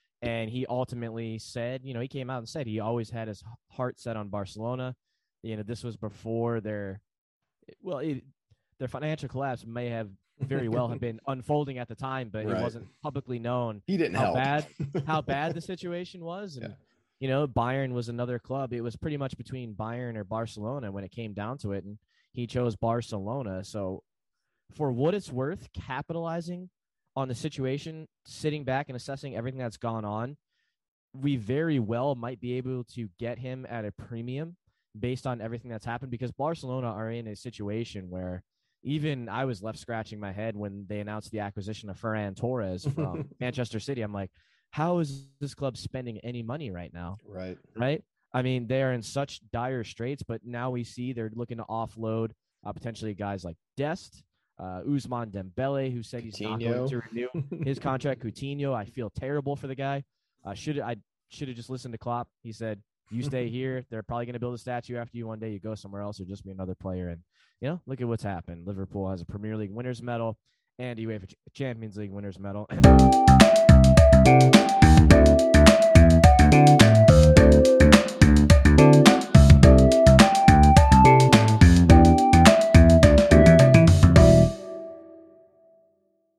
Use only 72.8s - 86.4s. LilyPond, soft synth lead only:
\new Staff \with { instrumentName = "Soft synth lead" } { \time 4/4 \key e \minor \tempo 4 = 106 g''4 e''4 e''8 fis''16. fis''32 g''8. r16 | e''2 fis''8 fis''8 e''8 c''8~ | c''4. r2 r8 | e''4 g''4 a''4. r8 |
g''4 e''4 d''8 e''4 r8 | e''8 r2. r8 | }